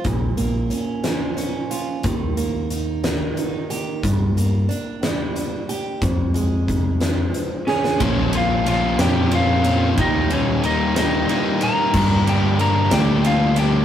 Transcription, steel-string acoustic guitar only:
\new Staff \with { instrumentName = "Steel-string acoustic guitar" } { \time 6/8 \key ees \mixolydian \tempo 4. = 61 bes,8 bes8 des'8 f8 des'8 f'8 | ees8 bes8 ees'8 ees8 ees'8 g'8 | g,8 bes8 d'8 g8 d'8 g'8 | f,8 aes4 f4 aes'8 |
r2. | r2. | r2. | }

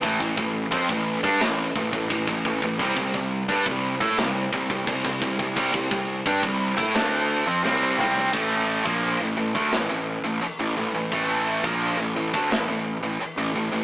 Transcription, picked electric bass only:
\new Staff \with { instrumentName = "Picked electric bass" } { \clef bass \time 4/4 \key a \minor \tempo 4 = 86 a,,16 a,,16 a,,8 f,16 a,,8 g,16 a,,8 a,,16 a,,16 a,,16 a,,16 a,,16 a,,16 | c,16 c,16 c,8 g,16 c,8 a,16 c,8 c,16 c,16 c,16 c,16 c,16 c,16 | c,16 c,16 c,8 g,16 c,8 a,16 d,8. f,16 c,8 c,8 | a,,8. bes,,8 a,,16 a,,16 d,16 a,,16 a,,8 a,,16 r16 a,,16 a,,16 a,,16 |
a,,8. bes,,8 a,,16 a,,16 d,16 a,,16 a,,8 a,,16 r16 a,,16 a,,16 a,,16 | }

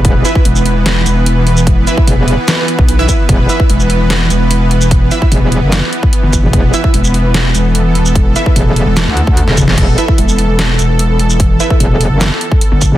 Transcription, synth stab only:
\new Staff \with { instrumentName = "Synth stab" } { \time 4/4 \key c \lydian \tempo 4 = 148 r8 <e' b' e''>16 r2. r16 | r8 <e' b' e''>16 r2 r8 <e' b' e''>16 r8 | r8 <e' b' e''>16 r2. r16 | r8 <e' b' e''>16 r2. r16 |
r8 <e' b' e''>16 r2. r16 | r8 <e' b' e''>16 r2. r16 | r8 <e' b' e''>16 r2. r16 | r8 <e' b' e''>16 r2. r16 | }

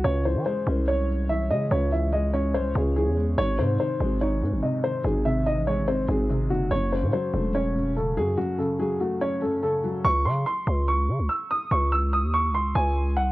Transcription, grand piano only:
\new Staff \with { instrumentName = "Grand piano" } { \time 4/4 \key fis \dorian \tempo 4 = 144 cis''8 bis'8 bis'4 cis''4 e''8 dis''8 | cis''8 e''8 dis''8 cis''8 bis'8 gis'8 gis'4 | cis''8 bis'8 bis'4 cis''4 dis''8 bis'8 | gis'8 e''8 dis''8 cis''8 bis'8 gis'4 fis'8 |
cis''8 bis'8 bis'4 cis''4 a'8 gis'8 | fis'8 a'8 gis'8 fis'8 cis''8 a'8 a'4 | cis'''8 bis''8 bis''4 cis'''4 e'''8 dis'''8 | cis'''8 e'''8 dis'''8 cis'''8 bis''8 gis''4 fis''8 | }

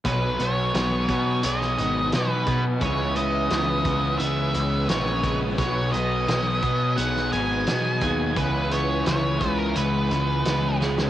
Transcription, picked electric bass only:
\new Staff \with { instrumentName = "Picked electric bass" } { \clef bass \time 4/4 \key b \major \tempo 4 = 86 b,,8 b,,8 b,,8 b,8 b,,8 gis,,8 b,8 b,8 | cis,4 cis,8 cis,8 cis,8 cis,8 ais,,4 | b,,8 b,,8 b,,8 b,8 b,,8 gis,,8 b,8 dis,8 | cis,4 cis,8 cis,8 cis,8 cis,8 cis,4 | }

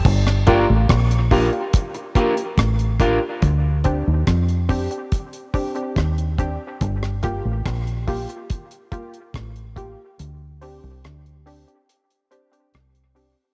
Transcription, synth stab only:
\new Staff \with { instrumentName = "Synth stab" } { \time 4/4 \key g \minor \tempo 4 = 71 r8 <bes f' g'>16 r8. <bes f' g'>16 <f' g'>16 r8 <bes f' g'>16 r8. <bes f' g'>16 r16 | r8 <c' d' g'>16 r8. <c' d' g'>16 <d' g'>16 r8 <c' d' g'>16 <c' d' g'>16 r8 <c' d' g'>16 r16 | r8 <bes f' g'>16 r8. <bes f' g'>16 <f' g'>16 r8 <bes f' g'>16 r8. <bes f' g'>16 r16 | r8 <c' d' g'>16 r8. <c' d' g'>16 <d' g'>16 r8 <c' d' g'>16 <c' d' g'>16 r8 <c' d' g'>16 r16 | }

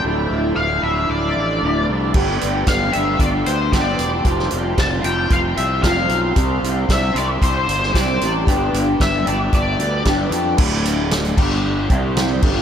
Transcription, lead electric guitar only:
\new Staff \with { instrumentName = "Lead electric guitar" } { \time 4/4 \key g \mixolydian \tempo 4 = 114 r4 f''8 e''8 d''4. r8 | r4 f''8 e''8 d''8 c''8 d''8. r16 | r4 a''8 g''8 f''8 e''8 f''8. r16 | r4 e''8 d''8 c''4 d''8. r16 |
r4 e''8 d''8 d''4 r4 | r1 | }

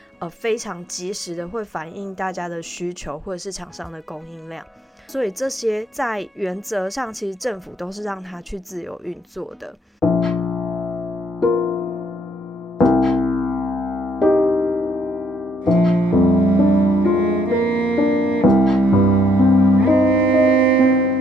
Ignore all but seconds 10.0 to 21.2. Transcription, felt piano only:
\new Staff \with { instrumentName = "Felt piano" } { \time 6/8 \key bes \mixolydian \tempo 4. = 43 bes,,4. <f' bes'>4. | c,4. <ees' g'>4. | bes,,8 f,8 d'8 f'8 bes'8 d'8 | c,8 g,8 c'8 ees'8 ees''8 c'8 | }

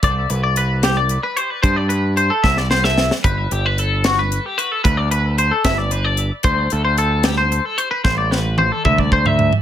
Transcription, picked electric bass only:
\new Staff \with { instrumentName = "Picked electric bass" } { \clef bass \time 6/8 \key c \major \tempo 4. = 75 c,8 c,2 r8 | g,4. c,4. | g,,8 g,,2 r8 | d,4. g,,4. |
d,8 d,2 r8 | a,,4. d,4. | }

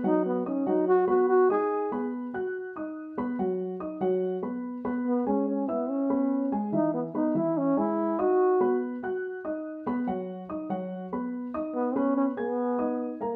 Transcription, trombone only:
\new Staff \with { instrumentName = "Trombone" } { \time 4/4 \key gis \minor \tempo 4 = 144 dis'8 b8 cis'8 dis'8 fis'8 fis'8 fis'8 gis'8~ | gis'4 r2. | r1 | b8 cis'8 cis'8 b8 cis'4. r8 |
dis'8 b8 dis'8 e'8 cis'8 e'4 fis'8~ | fis'4 r2. | r1 | b8 cis'8 cis'8 b2 r8 | }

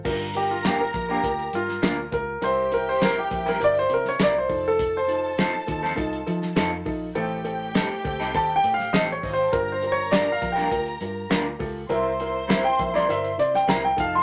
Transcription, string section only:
\new Staff \with { instrumentName = "String section" } { \time 4/4 \key g \minor \tempo 4 = 101 <bes' bes''>2.~ <bes' bes''>8 r8 | <g' g''>2. r8 <a' a''>8~ | <a' a''>2.~ <a' a''>8 r8 | <g' g''>2.~ <g' g''>16. r32 <ees' ees''>32 <f' f''>32 <g' g''>32 <a' a''>32 |
<bes' bes''>2.~ <bes' bes''>8 r8 | <c'' c'''>2. r8 <a' a''>8 | }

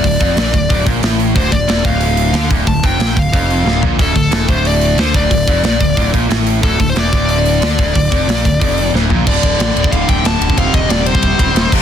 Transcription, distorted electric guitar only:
\new Staff \with { instrumentName = "Distorted electric guitar" } { \clef bass \time 4/4 \key d \minor \tempo 4 = 182 d,8 f,8 bes,8 d,8 d,8 bes,8 a,4 | d,8 d,8 e,8 d,4. d8 d,8 | d,8 f,8 bes,8 d,8 f,4 d,8 bes,8 | d,8 d,8 e,8 d,4. d8 d,8 |
d,8 f,8 bes,8 d,8 d,8 bes,8 a,4 | d,8 d,8 e,8 d,4. d8 d,8 | d,8 f,8 bes,8 d,8 f,4 d,8 bes,8 | <d, a, d>2~ <d, a, d>8 <d, a, d>8 <d, a, d>4 |
<c g c'>2~ <c g c'>8 <c g c'>8 <c g c'>8 <f, c f>8 | }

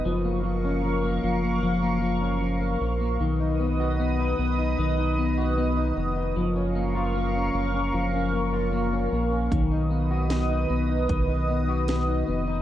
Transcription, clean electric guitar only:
\new Staff \with { instrumentName = "Clean electric guitar" } { \time 4/4 \key fis \major \tempo 4 = 76 eis16 ais16 eis16 cis'16 eis16 ais16 eis16 ais16 eis16 ais16 eis16 cis'16 eis16 ais16 eis16 ais16 | dis16 dis'16 b16 fis'16 b16 dis'16 b16 dis'16 dis16 dis'16 b16 fis'16 b16 dis'16 b16 dis'16 | eis16 cis'16 ais16 eis'16 ais16 cis'16 ais16 cis'16 eis16 cis'16 ais16 eis'16 ais16 cis'16 ais16 cis'16 | dis16 dis'16 b16 fis'16 b16 dis'16 b16 dis'16 dis16 dis'16 b16 fis'16 b16 dis'16 b16 dis'16 | }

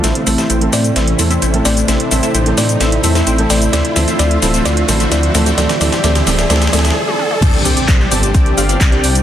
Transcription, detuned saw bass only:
\new Staff \with { instrumentName = "Detuned saw bass" } { \clef bass \time 4/4 \key d \minor \tempo 4 = 130 a,,8 a,,8 a,,8 a,8 a,,8 e,8 a,,8 a,,8 | a,,8 a,,8 a,,8 a,8 a,,8 e,8 a,,8 a,,8 | d,8 d,8 d,8 d,,8 d,8 a,,8 d,8 d,8 | d,8 d,8 d,8 d,,8 d,8 d,8 r4 |
c,8 c,8 c,8 g,,8 c,8 g,,8 c,8 c,8 | }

